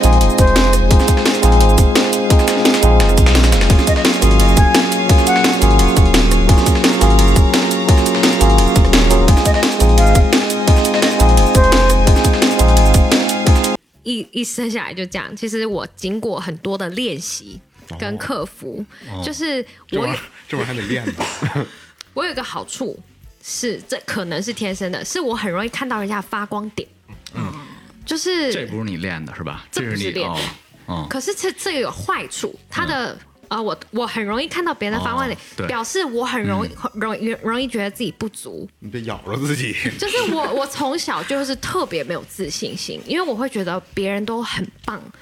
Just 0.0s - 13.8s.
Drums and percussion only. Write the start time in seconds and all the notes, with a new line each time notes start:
0.04 closed hi-hat, cabasa
0.13 closed hi-hat
0.21 closed hi-hat
0.30 cabasa
0.38 kick, closed hi-hat, cabasa
0.47 closed hi-hat
0.56 snare, closed hi-hat
0.73 cross-stick, closed hi-hat, cabasa
0.91 kick, closed hi-hat
0.99 snare, cabasa
1.08 kick, closed hi-hat, cabasa
1.17 snare
1.26 snare, closed hi-hat
1.35 closed hi-hat, cabasa
1.43 cross-stick, closed hi-hat, cabasa
1.52 closed hi-hat
1.61 closed hi-hat
1.69 cabasa
1.78 kick, closed hi-hat, cabasa
1.95 snare, closed hi-hat
2.04 snare
2.13 closed hi-hat, cabasa
2.30 kick, closed hi-hat
2.39 snare, cabasa
2.48 snare, closed hi-hat, cabasa
2.57 snare
2.65 snare, closed hi-hat
2.74 snare, closed hi-hat, cabasa
2.83 closed hi-hat, cabasa
3.00 snare, closed hi-hat
3.09 cross-stick, cabasa
3.18 kick, closed hi-hat, cabasa
3.26 cross-stick, snare, closed hi-hat
3.35 snare, closed hi-hat
3.44 snare, closed hi-hat, cabasa
3.52 cross-stick, snare, closed hi-hat, cabasa
3.61 snare, closed hi-hat
3.70 kick, closed hi-hat, ride bell
3.79 snare, cabasa
3.87 kick, closed hi-hat, ride bell, cabasa
3.96 snare
4.05 snare, closed hi-hat, ride bell
4.14 closed hi-hat, cabasa
4.22 cross-stick, closed hi-hat, ride bell, cabasa
4.31 closed hi-hat
4.40 closed hi-hat, ride bell
4.48 cabasa
4.57 kick, closed hi-hat, ride bell, cabasa
4.75 snare, closed hi-hat, ride bell
4.83 snare
4.92 closed hi-hat, ride bell, cabasa
5.09 kick, closed hi-hat, ride bell
5.18 snare, cabasa
5.27 closed hi-hat, ride bell, cabasa
5.36 snare
5.44 snare, closed hi-hat, ride bell
5.53 cabasa
5.62 closed hi-hat, ride bell, cabasa
5.71 closed hi-hat
5.79 closed hi-hat, ride bell
5.88 cabasa
5.97 kick, closed hi-hat, ride bell, cabasa
6.06 closed hi-hat
6.14 snare, closed hi-hat, ride bell
6.31 cross-stick, closed hi-hat, ride bell, cabasa
6.49 kick, closed hi-hat, ride bell
6.58 snare, cabasa
6.66 kick, closed hi-hat, ride bell, cabasa
6.75 snare
6.84 snare, closed hi-hat, ride bell
6.93 closed hi-hat, cabasa
7.01 cross-stick, closed hi-hat, ride bell, cabasa
7.10 closed hi-hat
7.19 closed hi-hat, ride bell
7.28 cabasa
7.36 kick, closed hi-hat, ride bell, cabasa
7.54 snare, closed hi-hat, ride bell
7.63 snare
7.71 closed hi-hat, ride bell, cabasa
7.88 kick, closed hi-hat, ride bell
7.97 snare, cabasa
8.06 closed hi-hat, ride bell, cabasa
8.15 snare
8.23 snare, closed hi-hat, ride bell
8.32 cabasa
8.41 closed hi-hat, ride bell, cabasa
8.50 closed hi-hat
8.58 closed hi-hat, ride bell
8.67 cabasa
8.76 kick, closed hi-hat, ride bell, cabasa
8.85 cross-stick, closed hi-hat
8.93 snare, closed hi-hat, ride bell
9.11 closed hi-hat, ride bell, cabasa
9.28 kick, closed hi-hat, ride bell
9.37 snare, cabasa
9.45 kick, closed hi-hat, ride bell, cabasa
9.54 snare
9.63 snare, closed hi-hat, ride bell
9.72 closed hi-hat, cabasa
9.80 cross-stick, closed hi-hat, ride bell, cabasa
9.89 closed hi-hat
9.98 closed hi-hat, ride bell
10.07 cabasa
10.15 kick, closed hi-hat, ride bell, cabasa
10.33 snare, closed hi-hat, ride bell
10.42 snare
10.50 closed hi-hat, ride bell, cabasa
10.68 kick, closed hi-hat, ride bell
10.76 snare, cabasa
10.85 closed hi-hat, ride bell, cabasa
10.94 snare
11.02 snare, closed hi-hat, ride bell
11.11 cabasa
11.20 closed hi-hat, ride bell, cabasa
11.29 closed hi-hat
11.37 closed hi-hat, ride bell
11.46 cabasa
11.55 kick, closed hi-hat, ride bell, cabasa
11.64 closed hi-hat
11.72 snare, closed hi-hat, ride bell
11.90 cross-stick, closed hi-hat, ride bell, cabasa
12.07 kick, closed hi-hat, ride bell
12.16 snare, cabasa
12.25 kick, closed hi-hat, ride bell, cabasa
12.33 snare
12.42 snare, closed hi-hat, ride bell
12.51 closed hi-hat, cabasa
12.59 closed hi-hat, ride bell, cabasa
12.68 closed hi-hat
12.77 closed hi-hat, ride bell
12.86 cabasa
12.94 kick, closed hi-hat, ride bell, cabasa
13.12 snare, closed hi-hat, ride bell
13.21 snare
13.29 closed hi-hat, ride bell, cabasa
13.47 kick, closed hi-hat, ride bell
13.55 snare, cabasa
13.64 closed hi-hat, ride bell, cabasa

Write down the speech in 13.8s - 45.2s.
一一生下来就这样。其实我经过很多的练习跟克服，就是我有这玩意儿这玩还得练呢。我有一个好处是，这可能是天生的，是我很容易看到人家发光点。嗯，就是这不是你练的是吧？这是你练是你哦哦，可是这这个有坏处，它的、呃，我我很容易看到别人的发光点，哦表示我很容易、很容易容易觉得自己不足。你别咬着自己。就是我我从小就是特别没有自信心，因为我会觉得别人都很棒、